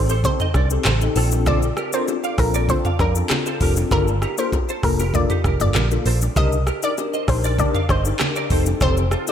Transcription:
Already playing: picked electric bass A1, tine electric piano C4 D#4 G4 A4
0.09 clean electric guitar A4 C5, shaker
0.24 tine electric piano C4 D#4 G4 A4, synth pluck C5, kick, low conga, shaker
0.40 clean electric guitar C5 D#5, mid tom, shaker
0.54 picked electric bass C2, clean electric guitar A#4 D5, kick, cross-stick, low bongo, shaker
0.70 tine electric piano C4 D#4 G4 A4, shaker
0.85 picked electric bass A1, clean electric guitar A4 C5, cross-stick, clap, high bongo, low conga, shaker
1.01 tine electric piano C4 D#4 G4 A4, shaker
1.16 picked electric bass A#1, tine electric piano C4 D4 F4 A4, clean electric guitar F4 A4, open hi-hat, shaker
1.31 low bongo, shaker
1.46 tine electric piano C4 D4 F4 A4, clean electric guitar A4 C5, synth pluck D5, kick, cross-stick, low conga, shaker
1.62 shaker
1.77 clean electric guitar G4 A#4, cross-stick, shaker
1.93 tine electric piano C4 D4 F4 A4, clean electric guitar A#4 D5, synth pluck C5, shaker
2.08 high bongo, shaker
2.24 clean electric guitar D5 F5, shaker
2.38 picked electric bass A#1, tine electric piano C4 D4 F4 A4, synth pluck A#4, kick, cross-stick, open hi-hat, shaker
2.54 clean electric guitar A#4 D5, shaker
2.69 tine electric piano C4 D4 F4 A4, synth pluck C5, kick, low conga, shaker
2.85 clean electric guitar D5 F5, mid tom, shaker
2.99 picked electric bass F2, synth pluck A#4, clean electric guitar A#4 D5, kick, cross-stick, low bongo, shaker
3.15 tine electric piano C4 D4 F4 A4, shaker
3.30 cross-stick, clap, high bongo, low conga, shaker
3.46 clean electric guitar A4 C5, shaker
3.60 picked electric bass F1, tine electric piano C4 D4 F4 A4, clean electric guitar G4 A#4, kick, open hi-hat, shaker
3.76 low bongo, shaker
3.91 picked electric bass G1, tine electric piano A#3 D4 F4 A4, clean electric guitar G4 A#4, synth pluck A#4, kick, cross-stick, low conga, shaker
4.08 shaker
4.22 clean electric guitar D#4 G4, cross-stick, high bongo, shaker
4.38 tine electric piano A#3 D4 F4 A4, clean electric guitar G4 A#4, synth pluck C5, shaker
4.52 kick, high bongo, shaker
4.69 clean electric guitar A4 C5, shaker
4.83 picked electric bass F1, tine electric piano A#3 D4 F4 A4, synth pluck A#4, kick, cross-stick, open hi-hat, shaker
4.99 clean electric guitar G4 A#4, high bongo, shaker
5.14 tine electric piano A#3 D4 F4 A4, synth pluck D5, kick, low conga, shaker
5.30 clean electric guitar D#4 G4, mid tom, shaker
5.44 picked electric bass F1, clean electric guitar G4 A#4, kick, cross-stick, low bongo, shaker
5.60 picked electric bass G1, tine electric piano A#3 D4 F4 A4, synth pluck D5, mid tom, shaker
5.75 picked electric bass A#1, clean electric guitar G4 A#4, cross-stick, clap, high bongo, low conga, shaker
5.91 tine electric piano A#3 D4 F4 A4, shaker
6.06 picked electric bass A#1, clean electric guitar A4 C5, open hi-hat, shaker
6.21 low bongo, shaker
6.36 picked electric bass C2, tine electric piano D4 D#4 G4 A#4, clean electric guitar G4 C5, synth pluck D#5, kick, cross-stick, low conga, shaker
6.52 shaker
6.67 clean electric guitar G4 A#4, cross-stick, shaker
6.83 tine electric piano D4 D#4 G4 A#4, clean electric guitar A#4 D5, synth pluck D5, shaker
6.98 high bongo, shaker
7.14 clean electric guitar C5 D#5, shaker
7.28 picked electric bass A#1, tine electric piano D4 D#4 G4 A#4, synth pluck C5, kick, cross-stick, open hi-hat, shaker
7.44 clean electric guitar A#4 D5, shaker
7.58 tine electric piano D4 D#4 G4 A#4, synth pluck D5, kick, low conga, shaker
7.75 clean electric guitar D5 F5, mid tom, shaker
7.89 picked electric bass G1, synth pluck C5, clean electric guitar C5 D#5, kick, cross-stick, low bongo, shaker
8.05 tine electric piano D4 D#4 G4 A#4, shaker
8.19 cross-stick, clap, high bongo, low conga, shaker
8.36 clean electric guitar A#4 D5, shaker
8.50 picked electric bass F1, tine electric piano C4 D#4 G4 A4, clean electric guitar A4 C5, kick, open hi-hat, shaker
8.66 low bongo, shaker
8.81 picked electric bass F1, tine electric piano C4 D#4 G4 A4, clean electric guitar A4 C5, synth pluck C5, kick, cross-stick, low conga, shaker
8.97 shaker
9.11 clean electric guitar F4 A4, cross-stick, shaker
9.27 tine electric piano C4 D#4 G4 A4, clean electric guitar C5, shaker

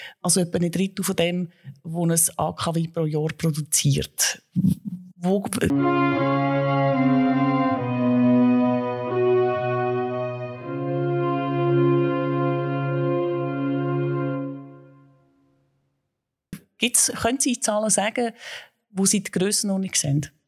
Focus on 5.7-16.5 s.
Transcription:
Already playing: cello section C#3
5.79 viola section F4, violin section F5
6.16 cello section C#3, viola section C#4
6.56 violin section F5
6.95 cello section C#3, viola section C4
7.36 violin section F5
7.76 cello section B2, viola section B3, violin section D#5
8.18 violin section D#5
8.65 cello section B2
9.11 viola section F#4, violin section D#5
9.59 cello section B2
10.10 violin section D#5
10.61 cello section C#3, viola section F4, violin section C5

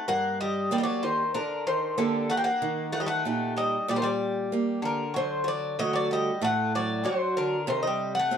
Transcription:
0.08 steel-string acoustic guitar G2, bouzouki A#3 F#5
0.41 bouzouki G3 D#5
0.71 bouzouki G3 D5, steel-string acoustic guitar A#3 D4 G4
0.78 bouzouki G3 D#5
0.84 bouzouki F#3 D5
1.03 bouzouki D#3 C5
1.34 bouzouki D3 A#4, steel-string acoustic guitar D4
1.67 bouzouki D#3 C5
1.98 bouzouki D3 A4, steel-string acoustic guitar A#3 D4 G4
2.30 bouzouki A3 F#5
2.37 bouzouki A#3 G5
2.44 bouzouki A#3 F#5
2.62 steel-string acoustic guitar D#3
2.92 bouzouki A3 F#5
3.00 bouzouki G3 D#5
3.06 bouzouki A3 F#5
3.25 steel-string acoustic guitar A#2 D#4 G4
3.56 bouzouki G3 D#5
3.88 steel-string acoustic guitar A#2, bouzouki G3 D5
3.96 bouzouki D#3 C5
4.02 bouzouki G3 D5
4.52 steel-string acoustic guitar A#3 G4
4.82 bouzouki D3 A#4
5.14 steel-string acoustic guitar D3, bouzouki F#3 C5
5.44 bouzouki F#3
5.48 bouzouki D5
5.79 steel-string acoustic guitar D3 A3 F#4, bouzouki F#3 D#5
5.93 bouzouki F#3 D5
6.11 bouzouki G3 D#5
6.42 steel-string acoustic guitar A2, bouzouki A3 F#5
6.75 bouzouki F#3 D5
7.04 steel-string acoustic guitar F#3 D4 F#4, bouzouki F#3 C5
7.37 bouzouki D3 A#4
7.67 steel-string acoustic guitar C3, bouzouki D#3 C5
7.83 bouzouki D#5
7.87 bouzouki G3
8.15 bouzouki F#5
8.19 bouzouki A3
8.31 steel-string acoustic guitar C4 D#4 G4

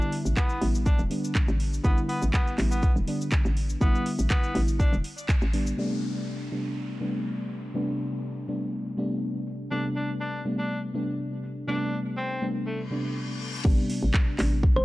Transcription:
Already playing: fm electric piano D3 G3 B3 E4, tenor saxophone D4
0.02 cabasa
0.12 open hi-hat
0.25 fm bass A1, cabasa
0.37 tenor saxophone B3, kick, clap, cabasa
0.49 cabasa
0.61 fm bass A1, fm electric piano D3 G3 B3 E4, open hi-hat
0.75 cabasa
0.86 tenor saxophone D4, kick, cabasa
0.99 fm bass E1, cabasa
1.10 fm electric piano D3 G3 B3 D4, open hi-hat
1.24 cabasa
1.35 kick, clap, cabasa
1.48 fm bass A1, cabasa
1.60 open hi-hat
1.74 cabasa
1.84 fm bass A1, fm electric piano D3 G3 B3 E4, tenor saxophone B3, kick, cabasa
1.97 cabasa
2.09 tenor saxophone B3, open hi-hat
2.22 fm bass A1, cabasa
2.34 tenor saxophone B3, kick, clap, cabasa
2.47 cabasa
2.58 fm bass A1, fm electric piano D3 G3 B3 E4, clap, open hi-hat
2.71 tenor saxophone B3, cabasa
2.83 kick, cabasa
2.96 fm bass E1, cabasa
3.07 fm electric piano D3 G3 B3 D4, open hi-hat
3.21 cabasa
3.31 kick, clap, cabasa
3.45 fm bass A1, cabasa
3.57 open hi-hat
3.69 cabasa
3.81 fm bass A1, fm electric piano D3 G3 B3 E4, tenor saxophone B3, kick, cabasa
3.95 cabasa
4.06 open hi-hat
4.19 fm bass A1, cabasa
4.30 tenor saxophone B3, kick, clap, cabasa
4.43 cabasa
4.55 fm bass A1, fm electric piano D3 G3 B3 E4, open hi-hat
4.68 cabasa
4.80 tenor saxophone D4, kick, cabasa
4.93 fm bass E1, cabasa
5.04 open hi-hat
5.18 cabasa
5.29 kick, clap, cabasa
5.42 fm bass A1, cabasa
5.53 fm electric piano D3 G3 B3 D4, open hi-hat
5.67 cabasa
5.77 fm electric piano C3 G3 A3 B3 D4, downlifter
6.03 open hi-hat
6.51 fm electric piano C3 G3 A3 B3 D4
7.00 fm electric piano C3 G3 A3 B3 D4
7.50 open hi-hat
7.74 fm electric piano C3 G3 A3 B3 D4
7.99 open hi-hat
8.48 fm electric piano C3 G3 A3 B3 D4, open hi-hat
8.97 fm electric piano C3 G3 A3 B3 D4, open hi-hat
9.47 open hi-hat
9.71 fm electric piano C3 G3 A3 B3 D4, tenor saxophone D4
9.96 tenor saxophone D4, open hi-hat
10.21 tenor saxophone D4
10.45 fm electric piano C3 G3 A3 B3 D4, open hi-hat
10.58 tenor saxophone D4
10.94 fm electric piano C3 G3 A3 B3 D4, open hi-hat
11.44 open hi-hat
11.67 fm electric piano C3 G3 A3 B3 D4, tenor saxophone D4
11.93 open hi-hat
12.17 tenor saxophone C4
12.42 fm electric piano C3 G3 A3 B3 D4, open hi-hat
12.66 tenor saxophone A3, reverse cymbal
12.90 fm electric piano C3 G3 A3 B3 D4, open hi-hat
13.40 open hi-hat
13.64 fm bass A1, fm electric piano C3 G3 B3 D4, kick, crash
13.90 open hi-hat
14.03 fm bass A1
14.14 kick, clap
14.38 fm bass A1, fm electric piano C3 G3 B3 D4, clap, open hi-hat
14.63 kick
14.76 fm bass E1, synth pluck C5

